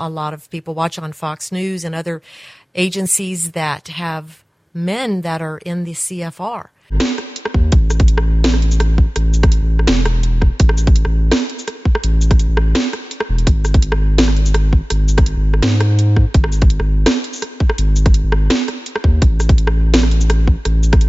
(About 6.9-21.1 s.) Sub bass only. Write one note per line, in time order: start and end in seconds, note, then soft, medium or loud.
7.54 7.71 D#2 medium
7.72 9.06 A1 loud
9.16 9.60 A1 loud
9.62 9.87 A1 medium
9.88 10.50 E1 medium
10.60 11.04 A1 loud
11.06 11.31 A1 medium
12.03 12.48 A1 loud
12.49 12.74 A1 medium
13.29 13.46 E1 medium
13.47 14.81 G#1 medium
14.91 15.35 G#1 loud
15.36 15.62 G#1 medium
15.63 16.25 G#2 medium
16.34 16.79 G#1 loud
16.80 17.05 G#1 medium
17.78 18.22 G#1 loud
18.23 18.49 G#1 medium
19.04 19.21 D#2 medium
19.22 20.56 A1 loud
20.65 21.09 A1 loud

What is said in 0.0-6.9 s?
a lot of people watch on Fox News and other agencies that have men that are in the CFR,